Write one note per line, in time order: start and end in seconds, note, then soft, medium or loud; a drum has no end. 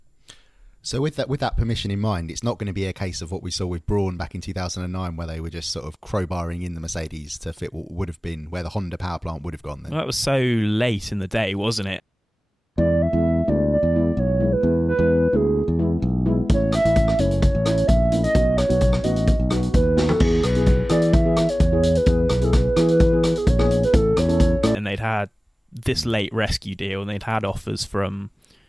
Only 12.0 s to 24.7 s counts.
12.77 13.06 E2 medium
12.77 12.99 G#3 medium
12.77 12.99 B3 soft
12.77 12.99 E4 medium
12.77 13.03 D5 loud
13.02 13.50 E5 loud
13.13 13.41 E2 medium
13.13 13.34 G#3 medium
13.13 13.34 B3 soft
13.13 13.34 E4 medium
13.47 13.76 D2 medium
13.47 13.76 G#3 medium
13.47 13.76 B3 medium
13.47 13.76 E4 medium
13.47 13.72 D5 medium
13.72 14.21 D5 medium
13.83 14.10 E2 medium
13.95 14.23 G#3 medium
13.95 14.23 B3 medium
13.95 14.23 E4 medium
14.17 14.54 B1 medium
14.17 14.54 C#5 medium
14.40 14.55 G#3 medium
14.40 14.54 B3 soft
14.40 14.55 E4 medium
14.53 14.87 B4 medium
14.63 14.91 E2 medium
14.63 14.84 G#3 medium
14.63 14.84 B3 medium
14.63 14.85 E4 medium
14.89 15.37 B4 loud
14.99 15.26 E2 medium
14.99 15.20 G#3 medium
14.99 15.20 B3 soft
14.99 15.20 E4 medium
15.33 15.61 D2 medium
15.33 15.61 G#3 medium
15.33 15.61 B3 medium
15.33 15.61 E4 medium
15.33 15.81 G#4 medium
15.68 15.96 E2 medium
15.79 16.08 G#3 medium
15.79 16.08 B3 medium
15.79 16.08 E4 medium
16.02 16.40 B1 medium
16.26 16.41 G#3 medium
16.26 16.40 B3 medium
16.26 16.40 E4 medium
16.49 16.78 A1 medium
16.49 16.71 A3 medium
16.49 16.71 C#4 medium
16.49 16.71 E4 medium
16.49 16.73 C#5 loud
16.49 kick medium
16.49 closed hi-hat medium
16.72 17.21 E5 loud
16.72 cross-stick medium
16.72 closed hi-hat medium
16.85 17.12 A1 medium
16.85 17.06 A3 medium
16.85 17.06 C#4 soft
16.85 17.06 E4 medium
16.85 closed hi-hat medium
16.96 kick medium
16.96 closed hi-hat soft
17.08 cross-stick medium
17.19 17.47 F#1 medium
17.19 17.48 A3 medium
17.19 17.47 C#4 medium
17.19 17.47 E4 medium
17.19 17.42 C#5 medium
17.19 closed hi-hat medium
17.31 closed hi-hat soft
17.42 17.89 C#5 medium
17.42 kick medium
17.42 closed hi-hat soft
17.55 17.82 A1 medium
17.65 17.94 A3 medium
17.65 17.93 C#4 medium
17.65 17.94 E4 medium
17.65 cross-stick medium
17.65 closed hi-hat medium
17.77 closed hi-hat medium
17.87 18.26 A#1 medium
17.87 18.23 E5 loud
17.87 kick medium
17.87 closed hi-hat medium
18.12 18.26 A3 medium
18.12 18.27 C#4 medium
18.12 18.27 E4 medium
18.12 closed hi-hat medium
18.24 18.59 D#5 medium
18.24 closed hi-hat medium
18.34 18.63 B1 medium
18.34 18.56 B3 medium
18.34 18.56 D#4 medium
18.34 18.56 F#4 medium
18.34 kick medium
18.34 closed hi-hat medium
18.57 19.05 C#5 loud
18.57 cross-stick medium
18.57 closed hi-hat medium
18.69 18.98 B1 medium
18.69 18.91 B3 medium
18.69 18.91 D#4 medium
18.69 18.91 F#4 medium
18.69 closed hi-hat medium
18.81 kick medium
18.81 closed hi-hat medium
18.93 cross-stick medium
19.04 19.33 A1 medium
19.04 19.33 B3 medium
19.04 19.33 D#4 medium
19.04 19.33 F#4 medium
19.04 19.51 D#5 medium
19.04 closed hi-hat medium
19.16 closed hi-hat soft
19.27 kick medium
19.27 closed hi-hat medium
19.40 19.67 B1 medium
19.50 19.79 B3 medium
19.50 19.80 D#4 medium
19.50 19.80 F#4 medium
19.50 cross-stick medium
19.50 closed hi-hat medium
19.63 closed hi-hat soft
19.74 20.11 D#2 medium
19.74 20.11 B4 medium
19.74 kick medium
19.74 closed hi-hat medium
19.97 20.12 B3 medium
19.97 20.12 D#4 medium
19.97 20.12 F#4 medium
19.97 snare soft
20.09 20.23 A4 medium
20.09 floor tom medium
20.20 20.39 E2 medium
20.20 20.42 B3 medium
20.20 20.42 E4 medium
20.20 20.42 G#4 medium
20.20 20.46 G#4 medium
20.20 kick loud
20.20 crash medium
20.43 20.81 B1 medium
20.43 20.91 B4 loud
20.43 cross-stick medium
20.43 closed hi-hat medium
20.55 20.77 B3 medium
20.55 20.77 E4 medium
20.55 20.77 G#4 medium
20.55 closed hi-hat medium
20.66 kick medium
20.66 closed hi-hat medium
20.89 21.46 E3 medium
20.89 21.11 B3 medium
20.89 21.11 E4 medium
20.89 21.11 G#4 medium
20.89 21.14 D5 medium
20.89 cross-stick medium
20.89 closed hi-hat medium
21.02 closed hi-hat medium
21.13 21.51 E5 loud
21.13 kick medium
21.13 closed hi-hat medium
21.25 21.54 B3 medium
21.25 21.54 E4 medium
21.25 21.54 G#4 medium
21.36 cross-stick medium
21.36 closed hi-hat medium
21.49 21.98 C#5 loud
21.49 closed hi-hat medium
21.60 21.97 E2 medium
21.60 kick medium
21.60 closed hi-hat medium
21.72 21.94 B3 medium
21.72 21.94 E4 medium
21.72 21.94 G#4 medium
21.83 closed hi-hat medium
21.95 22.46 B4 medium
21.95 closed hi-hat medium
22.06 22.25 E2 medium
22.06 22.28 B3 medium
22.06 22.29 E4 medium
22.06 22.29 G#4 medium
22.06 kick loud
22.06 closed hi-hat medium
22.29 22.67 B1 medium
22.29 cross-stick medium
22.29 closed hi-hat medium
22.41 22.63 B3 medium
22.41 22.63 E4 medium
22.41 22.63 G#4 medium
22.41 22.57 A4 medium
22.41 closed hi-hat medium
22.53 22.90 B4 loud
22.53 kick medium
22.53 cross-stick medium
22.53 closed hi-hat medium
22.76 23.32 E3 medium
22.76 22.99 B3 medium
22.76 22.99 E4 medium
22.76 22.99 G#4 medium
22.76 cross-stick medium
22.76 closed hi-hat medium
22.88 23.39 B4 loud
22.88 closed hi-hat medium
23.00 kick loud
23.00 closed hi-hat medium
23.13 23.40 B3 medium
23.13 23.40 E4 medium
23.13 23.40 G#4 medium
23.23 cross-stick medium
23.23 closed hi-hat medium
23.36 23.50 G#4 medium
23.36 closed hi-hat soft
23.47 23.84 A#1 medium
23.47 23.83 C#5 loud
23.47 kick medium
23.47 closed hi-hat medium
23.59 23.80 B3 medium
23.59 23.80 E4 medium
23.59 23.80 G#4 medium
23.59 cross-stick medium
23.71 closed hi-hat medium
23.83 23.97 B4 medium
23.83 closed hi-hat medium
23.93 24.12 A1 medium
23.93 24.15 C#4 medium
23.93 24.15 E4 medium
23.93 24.15 A4 medium
23.93 24.20 A4 loud
23.93 kick loud
23.93 closed hi-hat medium
24.17 24.54 E2 medium
24.17 24.64 C#5 loud
24.17 cross-stick medium
24.17 closed hi-hat medium
24.28 24.50 C#4 medium
24.28 24.49 E4 medium
24.28 24.50 A4 medium
24.28 closed hi-hat soft
24.40 kick medium
24.40 closed hi-hat medium
24.63 24.75 A2 medium
24.63 24.75 C#4 medium
24.63 24.75 E4 medium
24.63 24.75 A4 medium
24.63 24.75 D5 loud
24.63 cross-stick medium
24.63 closed hi-hat medium